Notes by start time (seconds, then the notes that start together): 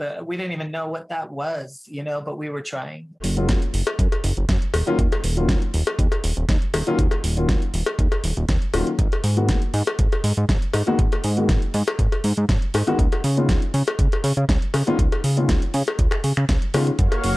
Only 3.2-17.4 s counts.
3.24 F#1, open hi-hat
3.37 F#3 G#3 A#3 C#4 F4, closed hi-hat
3.49 F#2, kick, snare, closed hi-hat
3.62 closed hi-hat
3.74 F#1, open hi-hat
3.87 closed hi-hat, cowbell
3.99 F#2, kick, closed hi-hat
4.12 closed hi-hat, cowbell
4.24 F#1, open hi-hat
4.37 F#1, closed hi-hat
4.49 F#2, kick, snare, closed hi-hat
4.62 closed hi-hat
4.74 D#1, open hi-hat, cowbell
4.86 D#3 F#3 A#3 C#4 F4, closed hi-hat
4.99 D#2, kick, closed hi-hat
5.12 closed hi-hat, cowbell
5.24 D#1, open hi-hat
5.37 D#3 F#3 A#3 C#4 F4, closed hi-hat
5.49 D#2, kick, snare, closed hi-hat
5.62 closed hi-hat
5.74 D#1, open hi-hat
5.87 closed hi-hat, cowbell
5.99 D#2, kick, closed hi-hat
6.12 closed hi-hat, cowbell
6.24 D#1, open hi-hat
6.37 D#1, closed hi-hat
6.49 D#2, kick, snare, closed hi-hat
6.62 closed hi-hat
6.74 D#1, open hi-hat, cowbell
6.87 D#3 F#3 A#3 C#4 F4, closed hi-hat
6.99 D#2, kick, closed hi-hat
7.11 closed hi-hat, cowbell
7.24 D#1, open hi-hat
7.37 D#3 F#3 A#3 C#4 F4, closed hi-hat
7.49 D#2, kick, snare, closed hi-hat
7.62 closed hi-hat
7.74 D#1, open hi-hat
7.86 closed hi-hat, cowbell
7.99 D#2, kick, closed hi-hat
8.12 closed hi-hat, cowbell
8.24 D#1, open hi-hat
8.37 D#1, closed hi-hat
8.49 D#2, kick, snare, closed hi-hat
8.62 closed hi-hat
8.74 D#1 D#3 F#3 A#3 C#4 F4, open hi-hat, cowbell
8.87 closed hi-hat
8.99 G#1, kick, closed hi-hat
9.12 closed hi-hat, cowbell
9.24 G#2, open hi-hat
9.36 D#3 G#3 A#3 B3 F#4, closed hi-hat
9.49 G#1, kick, snare, closed hi-hat
9.62 closed hi-hat
9.74 G#2, open hi-hat
9.87 closed hi-hat, cowbell
9.99 G#1, kick, closed hi-hat
10.12 closed hi-hat, cowbell
10.24 G#2, open hi-hat
10.37 G#2, closed hi-hat
10.49 G#1, kick, snare, closed hi-hat
10.62 closed hi-hat
10.74 G#2, open hi-hat, cowbell
10.87 D#3 G#3 A#3 B3 F#4, closed hi-hat
10.99 G#1, kick, closed hi-hat
11.12 closed hi-hat, cowbell
11.24 G#2, open hi-hat
11.37 D#3 G#3 A#3 B3 F#4, closed hi-hat
11.49 G#1, kick, snare, closed hi-hat
11.62 closed hi-hat
11.74 G#2, open hi-hat
11.87 closed hi-hat, cowbell
11.99 G#1, kick, closed hi-hat
12.12 closed hi-hat, cowbell
12.24 G#2, open hi-hat
12.37 G#2, closed hi-hat
12.49 G#1, kick, snare, closed hi-hat
12.62 closed hi-hat
12.74 G#2, open hi-hat, cowbell
12.87 D#3 G#3 A#3 B3 F#4, closed hi-hat
12.99 C#2, kick, closed hi-hat
13.12 closed hi-hat, cowbell
13.24 C#3, open hi-hat
13.37 D#3 G#3 B3 C#4 F4, closed hi-hat
13.49 C#2, kick, snare, closed hi-hat
13.62 closed hi-hat
13.74 C#3, open hi-hat
13.87 closed hi-hat, cowbell
13.99 C#2, kick, closed hi-hat
14.12 closed hi-hat, cowbell
14.24 C#3, open hi-hat
14.37 C#3, closed hi-hat
14.49 C#2, kick, snare, closed hi-hat
14.62 closed hi-hat
14.74 C#3, open hi-hat, cowbell
14.87 D#3 G#3 B3 C#4 F4, closed hi-hat
14.99 C#2, kick, closed hi-hat
15.12 closed hi-hat, cowbell
15.24 C#3, open hi-hat
15.36 D#3 G#3 B3 C#4 F4, closed hi-hat
15.49 C#2, kick, snare, closed hi-hat
15.62 closed hi-hat
15.74 C#3, open hi-hat
15.87 closed hi-hat, cowbell
15.99 C#2, kick, closed hi-hat
16.11 finger snap, closed hi-hat, cowbell
16.24 C#3, open hi-hat
16.37 C#3, finger snap, closed hi-hat
16.49 C#2, kick, snare, closed hi-hat
16.62 closed hi-hat
16.74 C#3 D#3 G#3 B3 C#4 F4, open hi-hat, cowbell
16.87 closed hi-hat
16.99 F#2 A#3 F#4 C#5 F5, kick, closed hi-hat
17.12 closed hi-hat, cowbell
17.24 F#1, open hi-hat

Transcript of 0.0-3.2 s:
but we didn't even know what that was, you know, but we were trying.